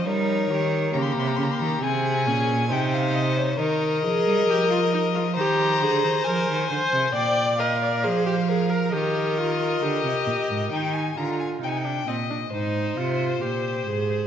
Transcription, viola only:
X:1
M:4/4
L:1/16
Q:1/4=67
K:Ebmix
V:1 name="Viola"
E2 G2 B,4 C2 D2 E4 | E2 A2 G F E F G2 A2 B2 c2 | =d2 B2 A G A B G2 F2 G4 | E2 F2 E =D C D E2 F2 G2 A2 |]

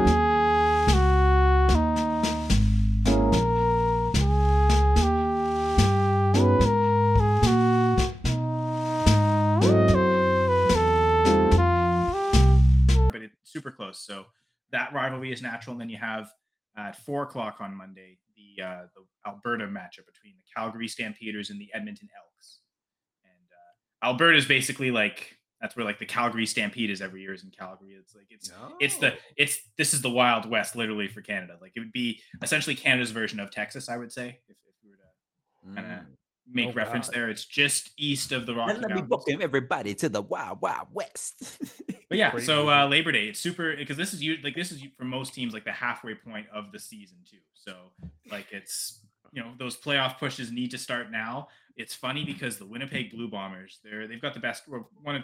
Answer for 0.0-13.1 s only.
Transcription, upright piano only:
X:1
M:4/4
L:1/8
Q:"Swing" 1/4=73
K:D#phr
V:1 name="Upright piano"
z6 z [G,A,CEG] | z6 z [B,CDFG] | z6 z [F,=CEF=A]- | [F,=CEF=A]2 z [=G,=A,CD^E] z4 |]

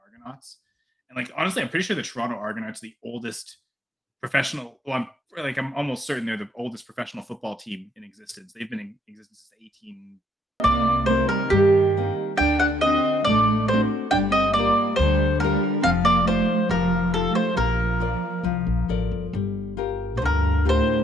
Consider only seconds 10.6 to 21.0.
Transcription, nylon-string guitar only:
X:1
M:2/4
L:1/8
Q:1/4=69
K:Bb
V:1 name="Nylon-string guitar"
C, [B,CE] G, [B,CE] | D, [CD^F] A, [CDF] | G, [FGB] D, [FGB] | F, [EFc] F, [EFA] |
B, [FBd] F, [ABd] | [K:Gm] G, [FGB] D, [FGB] |]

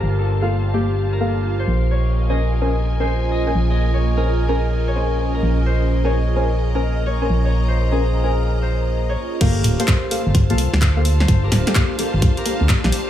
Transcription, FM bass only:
X:1
M:4/4
L:1/16
Q:"Swing 16ths" 1/4=128
K:Gm
V:1 name="FM bass" clef=bass
G,,,12- G,,,2 B,,,2- | B,,,12- B,,,2 B,,,2- | B,,,12- B,,,2 B,,,2- | B,,,12- B,,,2 B,,,2- |
B,,,12- B,,,2 z2 | G,,,2 D,,, z4 G,,,2 C,,2 D,,4- D,, | G,,,2 D,,, z4 G,,, z3 D,, z B,,, z2 |]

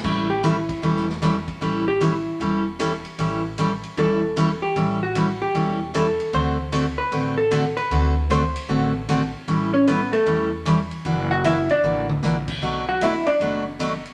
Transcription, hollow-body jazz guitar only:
X:1
M:4/4
L:1/8
Q:"Swing" 1/4=153
K:Amix
V:1 name="Hollow-body jazz guitar"
z G E2 z4 | z G E2 z4 | z4 A3 G- | G F2 G3 A2 |
=c3 B2 A2 B- | B2 =c3 z3 | z [Cc] [B,B] [A,A]2 z3 | z [Ff] [Ee] [Dd]2 z3 |
z [Ff] [Ee] [Dd]2 z3 |]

